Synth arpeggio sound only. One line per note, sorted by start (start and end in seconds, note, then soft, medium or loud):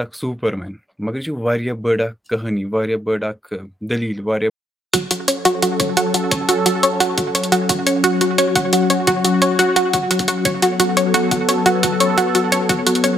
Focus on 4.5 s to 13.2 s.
4.93 5.10 F#4 loud
5.11 5.17 F#4 medium
5.28 5.39 C#5 medium
5.45 5.61 F#4 loud
5.62 5.69 F#4 medium
5.80 5.91 C#5 medium
5.97 6.13 F#4 loud
6.14 6.21 F#4 medium
6.31 6.42 C#5 medium
6.49 6.65 F#4 loud
6.66 6.72 F#4 medium
6.83 6.94 C#5 medium
7.00 7.16 F#4 loud
7.18 7.24 F#4 medium
7.35 7.46 C#5 medium
7.52 7.68 F#4 medium
7.69 7.76 F#4 medium
7.87 7.98 C#5 medium
8.04 8.20 F#4 loud
8.21 8.28 F#4 medium
8.38 8.49 C#5 medium
8.56 8.72 F#4 loud
8.73 8.79 F#4 medium
8.90 9.01 C#5 medium
9.07 9.23 F#4 loud
9.24 9.31 F#4 medium
9.42 9.53 C#5 medium
9.59 9.75 F#4 loud
9.76 9.83 F#4 medium
9.93 10.00 F#4 medium
10.11 10.27 F#4 medium
10.28 10.44 F#4 loud
10.45 10.56 C#5 medium
10.62 10.78 F#4 loud
10.80 10.86 F#4 medium
10.97 11.08 C#5 medium
11.14 11.30 F#4 loud
11.31 11.38 F#4 medium
11.49 11.60 C#5 medium
11.66 11.82 F#4 medium
11.83 11.90 F#4 medium
12.00 12.11 C#5 medium
12.18 12.34 F#4 loud
12.35 12.41 F#4 medium
12.52 12.63 C#5 medium
12.69 12.85 F#4 loud
12.87 12.93 F#4 medium
13.04 13.15 C#5 medium